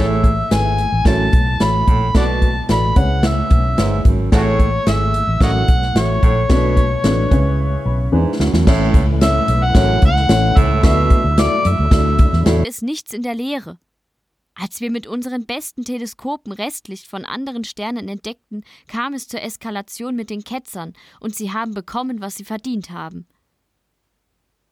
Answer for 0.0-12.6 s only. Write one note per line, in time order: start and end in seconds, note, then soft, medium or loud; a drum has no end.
0.00 0.41 A1 medium
0.00 0.35 A2 medium
0.00 0.74 A2 medium
0.00 0.26 E4 medium
0.00 0.26 G#4 medium
0.00 0.26 A4 medium
0.00 0.26 C#5 loud
0.00 0.54 E5 medium
0.24 kick medium
0.24 closed hi-hat medium
0.51 0.84 G#1 medium
0.51 0.80 E4 medium
0.51 0.80 G#4 medium
0.51 0.80 A4 medium
0.51 0.80 B4 medium
0.51 1.06 G#5 medium
0.51 snare medium
0.51 closed hi-hat medium
0.78 closed hi-hat medium
0.92 1.03 A1 medium
1.05 1.27 A1 medium
1.05 1.28 F#2 medium
1.05 1.84 A2 medium
1.05 1.35 E4 medium
1.05 1.35 F#4 medium
1.05 1.35 A4 medium
1.05 1.35 C#5 medium
1.05 1.64 A5 medium
1.05 kick medium
1.05 snare loud
1.05 closed hi-hat medium
1.33 1.55 B1 medium
1.33 kick medium
1.33 closed hi-hat medium
1.60 1.83 A1 medium
1.60 1.89 E4 medium
1.60 1.89 F#4 medium
1.60 1.89 A4 medium
1.60 1.89 C#5 medium
1.60 2.16 B5 loud
1.60 snare medium
1.60 closed hi-hat medium
1.87 2.10 A#1 medium
1.87 2.09 A2 medium
1.87 kick medium
1.87 closed hi-hat medium
2.15 2.59 B1 medium
2.15 2.53 B2 medium
2.15 2.93 B2 medium
2.15 2.44 F#4 medium
2.15 2.44 A4 medium
2.15 2.44 B4 medium
2.15 2.44 D5 medium
2.15 2.24 D5 medium
2.15 2.24 F#5 medium
2.15 2.66 A5 loud
2.15 kick medium
2.15 snare loud
2.15 closed hi-hat medium
2.42 kick medium
2.42 closed hi-hat medium
2.69 2.91 A1 medium
2.69 2.96 F#4 medium
2.69 2.97 A4 medium
2.69 2.95 B4 medium
2.69 2.97 D5 medium
2.69 3.00 B5 medium
2.69 snare medium
2.69 closed hi-hat medium
2.96 3.41 C#2 medium
2.96 3.74 C#3 medium
2.96 3.61 E4 medium
2.96 3.61 G#4 medium
2.96 3.62 B4 medium
2.96 3.62 C#5 medium
2.96 3.28 F#5 medium
2.96 kick loud
2.96 closed hi-hat medium
3.23 4.07 E5 medium
3.23 snare loud
3.23 closed hi-hat medium
3.50 3.73 B1 medium
3.50 kick medium
3.50 closed hi-hat medium
3.77 4.00 G1 medium
3.77 3.99 G#2 medium
3.77 4.07 E4 medium
3.77 4.07 G#4 medium
3.77 4.07 B4 medium
3.77 4.07 C#5 medium
3.77 snare medium
3.77 closed hi-hat medium
4.05 4.27 G#1 medium
4.05 4.27 F#2 medium
4.05 kick medium
4.05 closed hi-hat medium
4.32 4.77 A1 medium
4.32 5.10 A2 medium
4.32 4.71 A2 medium
4.32 4.61 E4 medium
4.32 4.42 F#4 medium
4.32 4.61 G#4 medium
4.32 4.61 A4 medium
4.32 4.42 A4 medium
4.32 4.61 C#5 loud
4.32 4.90 C#5 medium
4.32 kick medium
4.32 snare loud
4.32 closed hi-hat medium
4.59 kick medium
4.59 closed hi-hat medium
4.87 5.20 G#1 medium
4.87 5.16 E4 medium
4.87 5.16 G#4 medium
4.87 5.16 A4 medium
4.87 5.16 E5 medium
4.87 5.42 E5 loud
4.87 snare loud
4.87 closed hi-hat medium
5.14 closed hi-hat medium
5.27 5.39 A1 medium
5.41 5.63 A1 medium
5.41 5.63 F#2 medium
5.41 6.19 A2 medium
5.41 5.70 E4 medium
5.41 5.70 F#4 medium
5.41 5.70 A4 medium
5.41 5.70 C#5 medium
5.41 5.52 C#5 medium
5.41 5.50 D#5 medium
5.41 5.99 F#5 loud
5.41 kick medium
5.41 snare loud
5.41 closed hi-hat medium
5.68 5.91 B1 medium
5.68 kick medium
5.68 closed hi-hat medium
5.82 snare soft
5.95 6.17 A1 medium
5.95 6.24 E4 medium
5.95 6.24 F#4 medium
5.95 6.25 A4 medium
5.95 8.14 C#5 medium
5.95 6.25 E5 medium
5.95 snare loud
5.95 closed hi-hat medium
6.23 6.45 A#1 medium
6.23 6.45 A2 medium
6.23 kick medium
6.23 closed hi-hat medium
6.49 6.94 B1 loud
6.49 6.88 B2 medium
6.49 7.28 B2 medium
6.49 6.79 D4 loud
6.49 6.79 F#4 medium
6.49 6.79 A4 medium
6.49 6.79 B4 loud
6.49 kick loud
6.49 snare loud
6.49 closed hi-hat medium
6.77 kick medium
6.77 closed hi-hat medium
7.04 7.26 A1 medium
7.04 7.31 D4 medium
7.04 7.32 F#4 medium
7.04 7.32 A4 medium
7.04 7.30 B4 medium
7.04 snare loud
7.04 closed hi-hat loud
7.31 7.76 C#2 medium
7.31 8.09 C#3 medium
7.31 7.96 C#4 medium
7.31 7.96 E4 medium
7.31 7.96 G#4 medium
7.31 7.97 B4 medium
7.31 kick medium
7.31 closed hi-hat medium
7.86 8.08 B1 medium
7.86 8.11 B5 medium
8.12 8.24 E2 medium
8.12 8.35 G#2 medium
8.12 8.63 E3 medium
8.12 8.41 D4 medium
8.12 8.41 E4 medium
8.12 8.42 G#4 medium
8.12 8.42 B4 medium
8.12 8.38 G#5 medium
8.39 8.51 D2 medium
8.39 8.62 F#2 medium
8.39 8.65 F#5 medium
8.39 snare medium
8.53 8.64 E2 medium
8.53 snare medium
8.67 8.89 A1 loud
8.67 9.44 A2 medium
8.67 9.05 A2 medium
8.67 10.81 E3 medium
8.67 12.65 A3 medium
8.67 8.96 C#4 medium
8.67 10.82 C#4 medium
8.67 8.96 E4 medium
8.67 12.65 E4 medium
8.67 8.96 A4 medium
8.67 8.96 C#5 medium
8.67 8.96 E5 loud
8.67 kick loud
8.67 snare loud
8.67 crash loud
8.94 9.38 C#2 medium
8.94 kick medium
8.94 closed hi-hat medium
9.21 9.50 C#4 medium
9.21 9.50 E4 medium
9.21 9.50 A4 medium
9.21 9.50 C#5 medium
9.21 9.50 E5 medium
9.21 9.65 E5 loud
9.21 snare loud
9.21 closed hi-hat loud
9.48 9.70 B1 medium
9.48 closed hi-hat medium
9.64 10.04 F#5 loud
9.75 9.97 A1 loud
9.75 9.97 F#2 medium
9.75 10.04 C#4 medium
9.75 10.04 E4 medium
9.75 10.04 A4 medium
9.75 10.04 C#5 medium
9.75 10.04 F#5 medium
9.75 kick loud
9.75 snare loud
9.75 closed hi-hat medium
10.02 10.25 C#2 medium
10.02 10.60 F#5 loud
10.02 kick loud
10.02 closed hi-hat medium
10.16 snare soft
10.29 10.52 A1 loud
10.29 10.58 C#4 medium
10.29 10.58 E4 medium
10.29 10.58 A4 medium
10.29 10.58 C#5 medium
10.29 10.58 F#5 medium
10.29 snare loud
10.29 closed hi-hat medium
10.56 10.79 C#2 medium
10.56 10.78 A2 medium
10.56 10.85 E5 loud
10.56 kick medium
10.56 closed hi-hat medium
10.83 11.06 D2 loud
10.83 11.22 B2 medium
10.83 11.61 D3 medium
10.83 12.65 F#3 medium
10.83 12.65 D4 medium
10.83 11.12 E4 medium
10.83 11.12 F#4 medium
10.83 11.12 A4 medium
10.83 11.12 D5 medium
10.83 11.13 E5 medium
10.83 11.42 E5 loud
10.83 kick loud
10.83 snare loud
10.83 closed hi-hat medium
11.10 kick medium
11.10 closed hi-hat medium
11.24 11.46 D2 loud
11.37 11.66 E4 medium
11.37 11.66 F#4 medium
11.37 11.67 A4 medium
11.37 11.67 D5 medium
11.37 11.69 D5 medium
11.37 11.67 E5 medium
11.37 snare loud
11.37 closed hi-hat loud
11.65 11.76 F#2 medium
11.65 12.47 E5 loud
11.65 closed hi-hat medium
11.79 11.90 D2 medium
11.91 12.25 D2 medium
11.91 12.21 E4 medium
11.91 12.21 F#4 medium
11.91 12.21 A4 medium
11.91 12.21 D5 medium
11.91 12.21 E5 medium
11.91 kick medium
11.91 snare loud
11.91 closed hi-hat medium
12.18 kick loud
12.18 closed hi-hat medium
12.33 12.44 E2 medium
12.33 snare soft
12.45 12.65 E2 medium
12.45 12.65 A2 medium
12.45 12.65 E4 medium
12.45 12.65 F#4 medium
12.45 12.65 A4 medium
12.45 12.65 D5 medium
12.45 12.65 E5 medium
12.45 snare loud
12.45 closed hi-hat medium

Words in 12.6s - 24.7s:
es nichts in der Leere. Als wir mit unseren besten Teleskopen Restlicht von anderen Sternen entdeckten, kam es zur Eskalation mit den Ketzern, und sie haben bekommen, was sie verdient haben.